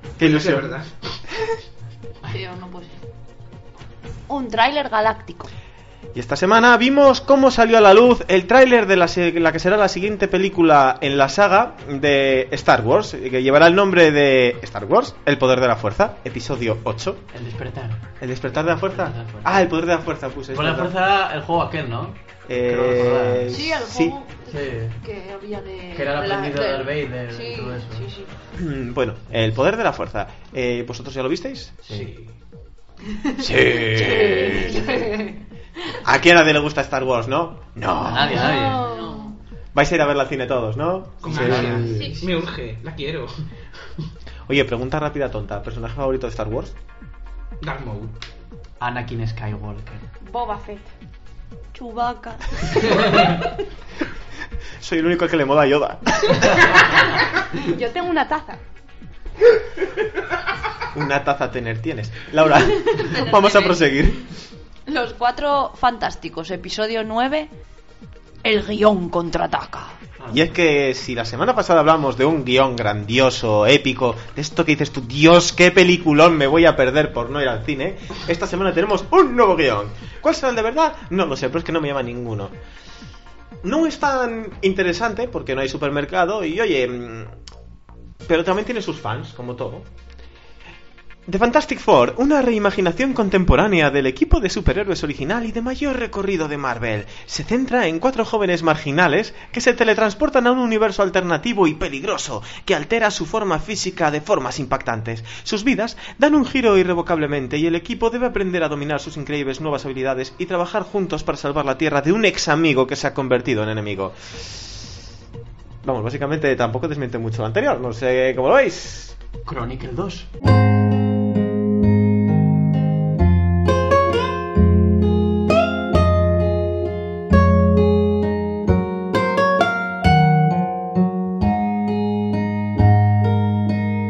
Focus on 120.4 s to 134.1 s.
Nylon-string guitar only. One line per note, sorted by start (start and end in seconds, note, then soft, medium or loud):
120.47 122.25 C5 medium
123.68 123.90 C5 medium
123.91 124.11 C#5 medium
124.13 125.08 C5 medium
125.08 125.50 A#4 medium
125.50 125.94 F5 medium
125.95 127.32 D#5 medium
127.33 128.30 C#5 medium
129.15 129.37 C5 medium
129.37 129.60 C#5 medium
129.61 130.04 F5 medium
130.04 133.20 F#5 medium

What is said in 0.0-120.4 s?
Qué ilusión. De verdad. Tío, no puede ser. Un tráiler galáctico. Y esta semana vimos cómo salió a la luz el tráiler de la, se- la que será la siguiente película en la saga de Star Wars, que llevará el nombre de Star Wars, El Poder de la Fuerza, episodio 8. El despertar. ¿El despertar de la fuerza? El despertar de la fuerza. Ah, el poder de la fuerza puse. es Con la fuerza el juego aquel, ¿no? Eh. Sí, el juego Sí. Que había de. Que era el de la- aprendiz de de- Darth Vader y todo eso. sí, sí. Mm, Bueno, el poder de la fuerza. Eh, ¿Vosotros ya lo visteis? Sí. Sí. ¿A quién a nadie le gusta Star Wars, no? No. A nadie, a nadie. No. Vais a ir a verla al cine todos, ¿no? Con Sí. ansia. Sí. Me urge, la quiero. Oye, pregunta rápida tonta. ¿Personaje favorito de Star Wars? Dark Maul. Anakin Skywalker. Boba Fett. Chubaca. Soy el único que le mola a Yoda. Yo tengo una taza. Una taza tener tienes. Laura, vamos a proseguir. Los cuatro fantásticos, episodio 9. El guion contraataca. Y es que si la semana pasada hablamos de un guion grandioso, épico, de esto que dices tú, Dios, qué peliculón me voy a perder por no ir al cine, esta semana tenemos un nuevo guion. ¿Cuál será el de verdad? No lo sé, pero es que no me llama ninguno. No es tan interesante porque no hay supermercado y oye, mm, pero también tiene sus fans, como todo. The Fantastic Four, una reimaginación contemporánea del equipo de superhéroes original y de mayor recorrido de Marvel, se centra en cuatro jóvenes marginales que se teletransportan a un universo alternativo y peligroso que altera su forma física de formas impactantes. Sus vidas dan un giro irrevocablemente y el equipo debe aprender a dominar sus increíbles nuevas habilidades y trabajar juntos para salvar la Tierra de un ex amigo que se ha convertido en enemigo. Vamos, básicamente tampoco desmiente mucho lo anterior, no sé cómo lo veis. Chronicle 2.